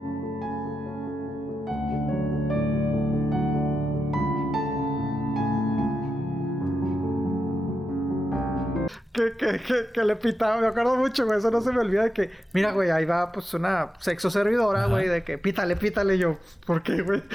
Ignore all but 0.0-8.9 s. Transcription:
grand piano
Already playing: F#2 A3 C#4 A5 B5
0.02 C#3
0.23 A3
0.42 C#3 G#5
0.65 A3
0.86 C#4
1.07 A3
1.28 C#3
1.49 A3
1.67 D2 F#5
1.91 D3
2.08 F#3 C#5
2.32 D3
2.50 D5
2.55 A2
2.73 D3
2.93 A2
3.13 D3
3.32 F#3 F#5
3.54 D3
3.74 A2
3.94 D3
4.13 C#2 B5
4.35 C#3
4.54 A3 A5
4.76 C#3
4.97 A2
5.18 C#3
5.36 A2 G#5
5.58 C#3
5.78 C#2 G#5
5.99 C#3
6.19 F3
6.40 C#3
6.61 F#2
6.82 F#3
7.03 A3
7.25 F#3
7.46 C#3
7.68 F#3
7.89 C#3
8.10 F#3
8.32 C2 G5
8.53 C3
8.75 E3 C5

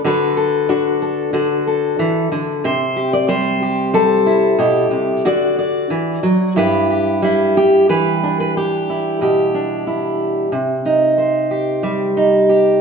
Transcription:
steel-string acoustic guitar
0.04 D3 F#4 A4 B4
0.37 A4
0.69 D4 F#4
1.02 A4
1.33 D3 F#4
1.67 A4
1.99 E3
2.32 D3
2.64 C3 C5
2.96 G4
3.13 D5
3.28 G3 C5
3.62 G4
3.94 G3 A4
4.26 E4
4.59 B2 G4
4.91 C3
5.25 D3 F#4 D5
5.59 D5
5.90 E3
6.23 F#3
6.56 G2 E4 G4 B4
6.90 G4
7.22 G3 E4
7.57 G4
7.89 E3 B4
8.23 D4
8.40 B4
8.57 G4
8.90 E4
9.21 B2 G4
9.55 D4
9.87 E4
10.52 C3
10.85 D#4
11.18 C5
11.51 G4
11.83 G3
12.17 D#4
12.49 G4

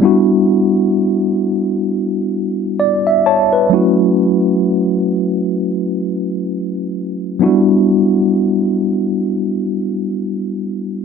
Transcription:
tine electric piano
0.00 G3 B3 D4 E4
0.05 F#4
2.80 D5
3.07 E5
3.26 C#5 A5
3.53 B4
3.70 F#3 A3 C#4 E4
3.74 F#4
7.39 F#3 B3 D4 E4
7.44 G3 F#4

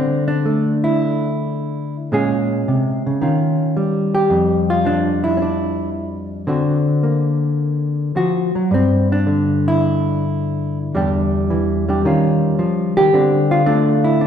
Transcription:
hollow-body jazz guitar
Already playing: D3 C4
0.28 D4
0.46 A3
0.84 E4
2.12 A#2 G#3 C#4 G#4
2.68 C3
3.07 C#3
3.22 D#3 C#4 F4
3.77 G3
4.15 G4
4.30 F2
4.70 F4
4.85 F3 D4
5.24 E4
5.37 C#4
5.42 D4
6.47 D3 C4 F#4
7.03 A#3
8.16 F3 F#4
8.55 F#3
8.71 G2 C4
9.12 D4
9.27 D3
9.68 E4
10.95 E2 G3 D4 G4
11.50 E3
11.89 G3 D4 G4
12.05 D#3 C#4 F4
12.59 F3
12.97 D#3 G4
13.14 D3 C4
13.51 F4
13.66 A3 D4
14.04 E4
14.21 D4

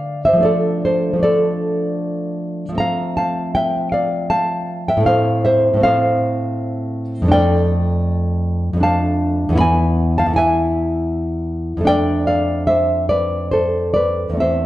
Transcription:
nylon-string guitar
Already playing: D3 A3 D4 D5 F5
0.25 C5 E5
0.33 F3 A3
0.40 D4 D5
0.45 A4
0.85 A4 C5
1.13 F3 A3
1.19 D4 D5
1.24 A4
2.69 F3 A3
2.75 C4 A#5
2.80 F5
3.17 F5 A5
3.55 E5 G5
3.92 D5 F5
4.30 F5 A5
4.88 E5 G5
4.97 A2 A3
5.03 C4 F5
5.07 C5
5.45 C5 E5
5.74 A2 A3
5.80 C4 F5
5.85 C5
7.22 F2 A3
7.28 D4 G5
7.33 D5
8.73 F2 A3
8.80 D4 F5 A5
9.49 E2 B3
9.55 E4 B5
9.61 G#5
10.18 F5 A5
10.26 E2 B3
10.33 E4 G#5
10.38 E5
11.77 F2 A3
11.85 D4 D5 G5
12.27 D5 F5
12.67 C5 E5
13.09 B4 D5
13.51 A4 C5
13.94 B4 D5
14.30 E2 A3
14.37 C4 E5
14.42 C5

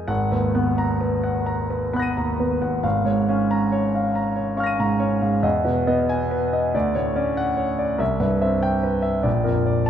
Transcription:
grand piano
Already playing: G#3 G#4 A#4 D#5 G#5 G6 A#6 D#7
0.08 G#1 F#5
0.32 D#2 B4
0.55 B3 F#5
0.78 A#5
1.01 B4
1.23 F#5
1.46 A#5
1.70 B4
1.93 B3 F#5 B5 F#6
1.99 A#6 D#7
2.17 D#2 A#5
2.40 B3 B4
2.62 D#2 F#5
2.83 G#1 F5
3.05 G#2 C#5
3.29 C#4 F5
3.51 A#5
3.72 C#5
3.95 F5
4.15 A#5
4.36 C#5
4.57 C#4 F5 C#6 F6
4.64 A#6 D#7
4.79 G#2 A#5
5.00 C#4 C#5
5.22 G#2 F5
5.43 E2 D#5
5.65 B2 B4
5.87 B3 D#5
6.09 G#5
6.31 B4
6.53 D#5
6.74 D2 D5
6.95 A2 C#5
7.16 C#4 D5
7.37 F#5
7.57 C#5
7.79 D5
7.98 C2 E5
8.20 G2 B4
8.42 C4 E5
8.63 G5
8.83 B4
9.02 E5
9.23 A#1 D5
9.44 F2 A#4
9.66 D5
9.86 A5

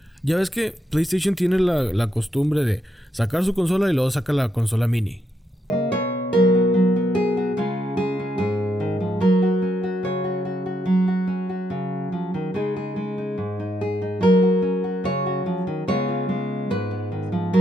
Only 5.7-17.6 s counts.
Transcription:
nylon-string guitar
Already playing: C#3 F#4 A#4 D#5
5.72 A#3
5.92 B2 C#5
6.33 F#3 A#4
6.55 B3
6.74 F#3
6.96 B3
7.15 G#4
7.37 F#4
7.57 C#3 G#3 C#4 F4
7.97 G#3 G#4
8.19 C#4
8.38 G#2 G#4
8.80 D#3
9.00 F3
9.20 F#3 A#4
9.42 F#4
9.62 C#4
9.83 F#4
10.03 C#3 C#5
10.24 F#4
10.45 F#4
10.66 F#4
10.86 F#3
11.08 F#4
11.27 C#4
11.49 F#4
11.70 C#3
12.12 F3
12.34 D#3
12.54 C#3 G#3 D#4 G#4
12.76 G#4
12.96 G#3
13.18 D#4
13.38 G#2
13.60 D#4
13.81 G#4
14.02 D#4
14.21 F#3 A#4
14.43 F#4
14.62 C#4
14.84 F#4
15.04 C#3 C#5
15.26 F#4
15.46 F3
15.67 D#3
15.88 C#3 G#3 B3 F4 C#5
16.08 F4
16.29 G#3
16.70 G#2 B4
16.91 B3
17.12 D#3
17.32 F3
17.53 F#3 A#4

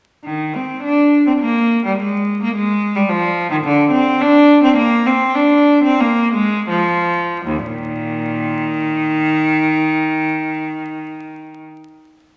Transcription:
cello
0.24 D#3
0.55 C4
0.83 D4
1.27 C4
1.40 A#3
1.85 G3
1.98 G#3
2.42 A#3
2.55 G#3
2.96 G3
3.09 F3
3.50 D#3
3.64 D3
3.91 C4
4.21 D4
4.63 C4
4.76 A#3
5.06 C4
5.35 D4
5.84 C4
6.00 A#3
6.34 G#3
6.69 F3
7.46 D#2
7.66 A#2 D#3

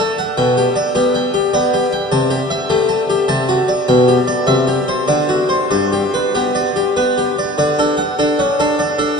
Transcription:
harpsichord
Already playing: A3
0.00 A4
0.18 F#5
0.37 B2 G5
0.57 G4
0.76 D5
0.95 B3 G4
1.15 G5
1.34 G4
1.53 B3 D5
1.74 G4
1.93 G5
2.12 C3 A5
2.30 G4
2.50 E5
2.70 A3 G4
2.89 A5
3.10 G4
3.28 C3 A5
3.49 F#4
3.68 D5
3.88 B2 G5
4.08 G4
4.28 D5
4.47 C3 E5
4.67 G4
4.88 C5
5.08 D3 D5
5.29 F#4
5.49 C5
5.71 G2 D5
5.92 G4
6.14 B4
6.35 B3 G4
6.55 D5
6.76 G4
6.96 B3 B4
7.18 G4
7.39 D5
7.58 D3 D5
7.79 D4 A4
7.97 F#5
8.19 D4 A4
8.39 C#4 F#5
8.60 D4 A4
8.79 D5
8.98 D4 A4

